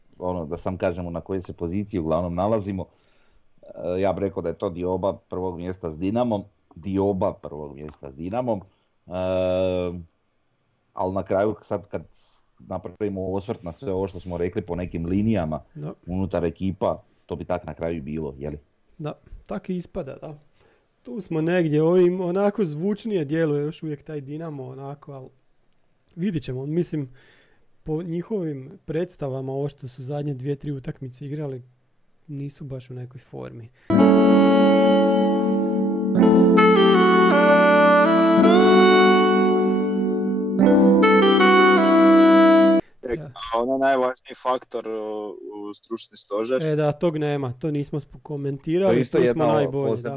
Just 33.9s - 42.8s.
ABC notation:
X:1
M:6/8
L:1/16
Q:3/8=54
K:Ador
V:1 name="Tenor saxophone"
^C8- C2 z2 | z2 A G F2 D4 E2 | F8 z4 | z2 A G F2 E6 |]
V:2 name="Tine electric piano"
[G,_B,^CEA]12 | [F,A,CEA]12 | [G,B,DFA]12 | [G,CDEB]12 |]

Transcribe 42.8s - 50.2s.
Treba- A ono najvažniji faktor u, stručni stožer. E da, tog nema, to nismo To komentirali, je isto tu smo jedna najbolji, posebna